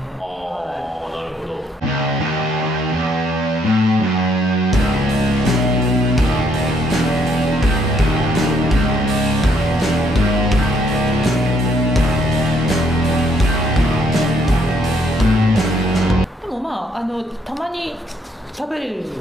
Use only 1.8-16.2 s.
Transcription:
<<
  \new Staff \with { instrumentName = "Distorted electric guitar" } { \clef bass \time 4/4 \key cis \minor \tempo 4 = 83 cis,8 dis,4 e,4 a,8 fis,4 | cis,4 b,4 dis,4 e,4 | cis,8 dis,4 cis,4 e,4 gis,8 | cis,4 b,4 dis,4 e,4 |
cis,8 dis,4 e,4 a,8 fis,4 | }
  \new Staff \with { instrumentName = "Distorted electric guitar" } { \clef bass \time 4/4 \key cis \minor cis,8 dis,4 e,4 a,8 fis,4 | cis,4 b,4 dis,4 e,4 | cis,8 dis,4 cis,4 e,4 gis,8 | cis,4 b,4 dis,4 e,4 |
cis,8 dis,4 e,4 a,8 fis,4 | }
  \new Staff \with { instrumentName = "Fingered electric bass" } { \clef bass \time 4/4 \key cis \minor r1 | cis,,4 b,,4 dis,,4 e,,4 | cis,,8 dis,,4 cis,,4 e,,4 gis,,8 | cis,,4 b,,4 dis,,4 e,,4 |
cis,,8 dis,,4 e,,4 a,,8 fis,,4 | }
  \new DrumStaff \with { instrumentName = "Drums" } \drummode { \time 4/4 r4 r4 r4 r4 | <hho bd>8 hho8 <hho sn>8 hho8 <hho bd>8 hho8 <hho sn>8 hho8 | <hho bd>8 <hho bd>8 <hho sn>8 <hho bd>8 hho8 <hho bd>8 <hho sn>8 <hho bd>8 | <hho bd>8 hho8 <hho sn>8 hho8 <hho bd>8 hho8 <hho sn>8 hho8 |
<hho bd>8 <hho bd>8 <hho sn>8 <hho bd>8 hho8 <hho bd>8 <hho sn>8 sn16 tomfh16 | }
>>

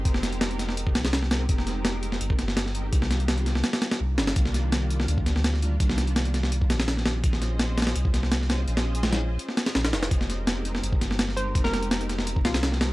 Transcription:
<<
  \new Staff \with { instrumentName = "Synth pluck" } { \time 4/4 \key f \minor \tempo 4 = 167 r1 | r1 | r1 | r1 |
r1 | r1 | r1 | r2. r8 c''8 |
r16 bes'16 bes'16 r4. r16 f'4. | }
  \new Staff \with { instrumentName = "String machine" } { \time 4/4 \key f \minor <aes c' ees' g' bes'>2. r4 | <aes c' ees' g' bes'>2. r4 | <ees g bes d' f'>2. r4 | <ees g bes d' f'>2. r4 |
r1 | <des' f' aes' c'' ees''>2. r4 | <des' f' aes' c'' ees''>2. r4 | <aes c' ees' g' bes'>2. r4 |
<aes c' ees' g' bes'>2. r4 | }
  \new Staff \with { instrumentName = "Sub bass" } { \clef bass \time 4/4 \key f \minor f,,2~ f,,8 c,4. | f,,2 g,,8 g,,4. | c,2 r4 c,8 g,,8 | c,2 d,8 d,4. |
c,2~ c,8 bes,,4. | bes,,2 c,8 c,4. | bes,,2 r4 bes,,8 f,,8 | f,,2 g,,8 g,,4. |
f,,2~ f,,8 c,4. | }
  \new DrumStaff \with { instrumentName = "Drums" } \drummode { \time 4/4 <hh bd>16 sn16 <hh sn>16 hh16 <hh sn>16 hh16 <hh sn>16 sn16 hh16 bd16 <hh sn>16 <hh sn>16 <hh sn>16 sn16 <hh sn>8 | <hh bd>16 sn16 <hh sn>8 <hh sn>8 hh16 sn16 hh16 bd16 <hh sn>16 sn16 <hh sn>16 sn16 hh8 | <hh bd>16 sn16 <hh sn>16 hh16 <hh sn>16 hh16 <hh sn>16 sn16 <hh sn>16 <hh sn>16 <hh sn>16 <hh sn>16 r8 <hh sn>16 <hh sn>16 | <hh bd>16 sn16 <hh sn>8 <hh sn>8 hh16 sn16 hh16 bd16 <hh sn>16 sn16 <hh sn>16 sn16 hh8 |
<hh bd>16 sn16 <hh sn>16 hh16 <hh sn>16 hh16 <hh sn>16 sn16 hh16 bd16 <hh sn>16 <hh sn>16 <hh sn>16 sn16 <hh sn>8 | <hh bd>16 sn16 <hh sn>8 <hh sn>8 <hh sn>32 <hh sn>32 <hh sn>16 hh16 bd16 <hh sn>16 sn16 <hh sn>16 sn16 <hh sn>8 | hh16 <hh sn>8 hh16 <hh sn>16 <hh sn>8. hh16 sn16 <hh sn>16 <hh sn>16 <hh sn>16 <hh sn>16 <hh sn>16 <hh sn>16 | <hh bd>16 sn16 <hh sn>8 <hh sn>8 hh16 sn16 hh16 bd16 <hh sn>16 sn16 <hh sn>16 sn16 hh8 |
<hh bd>16 sn16 <hh sn>16 hh16 <hh sn>16 hh16 <hh sn>16 sn16 hh16 bd16 <hh sn>16 <hh sn>16 <hh sn>16 sn16 <hh sn>8 | }
>>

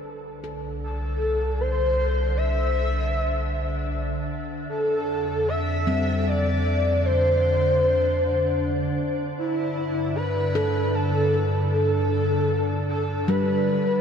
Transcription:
<<
  \new Staff \with { instrumentName = "Soft synth lead" } { \time 3/4 \key c \major \tempo 4 = 77 r4 a'4 c''4 | e''2 r4 | a'4 e''4 d''4 | c''2~ c''8 r8 |
e'4 b'4 a'4 | a'4. a'8 b'4 | }
  \new Staff \with { instrumentName = "Handpan" } { \time 3/4 \key c \major r8 a'2~ a'8~ | a'8 r2 r8 | r4. c'4.~ | c'4. r4. |
r4. a'4.~ | a'4. r4. | }
  \new Staff \with { instrumentName = "Handpan" } { \clef bass \time 3/4 \key c \major g4 r2 | r2. | r4. g4.~ | g4. r4. |
r2. | r2 g4 | }
  \new Staff \with { instrumentName = "Synth drone" } { \clef bass \time 3/4 \key c \major <d d'>2.~ | <d d'>2.~ | <d d'>2.~ | <d d'>2.~ |
<d d'>2.~ | <d d'>2. | }
  \new Staff \with { instrumentName = "Analog synth bass" } { \clef bass \time 3/4 \key c \major c,2.~ | c,2. | f,2.~ | f,2. |
g,2.~ | g,2. | }
>>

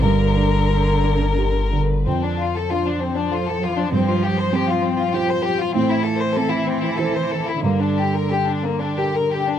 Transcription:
<<
  \new Staff \with { instrumentName = "Violin section" } { \time 3/4 \key f \major \tempo 4 = 94 bes'2~ bes'8. r16 | c'16 d'16 f'16 a'16 f'16 d'16 c'16 d'16 f'16 a'16 f'16 d'16 | c'16 f'16 g'16 c''16 g'16 f'16 c'16 f'16 g'16 c''16 g'16 f'16 | c'16 e'16 a'16 c''16 a'16 e'16 c'16 e'16 a'16 c''16 a'16 e'16 |
bes16 d'16 g'16 bes'16 g'16 d'16 bes16 d'16 g'16 bes'16 g'16 d'16 | }
  \new Staff \with { instrumentName = "Grand piano" } { \time 3/4 \key f \major g,8 d'8 bes'8 d'8 g'8 d8 | f,4 d'4 <a' c''>4 | g,4 c'4 <f' c''>4 | a,4 c'4 <e' c''>4 |
g,4 d'4 <g' bes'>4 | }
  \new Staff \with { instrumentName = "Cello" } { \clef bass \time 3/4 \key f \major d2~ d8 r8 | f2.~ | f2. | e2. |
d2~ d8 r8 | }
  \new Staff \with { instrumentName = "Sub bass" } { \clef bass \time 3/4 \key f \major g,,2. | r2. | r2. | r2. |
r2. | }
>>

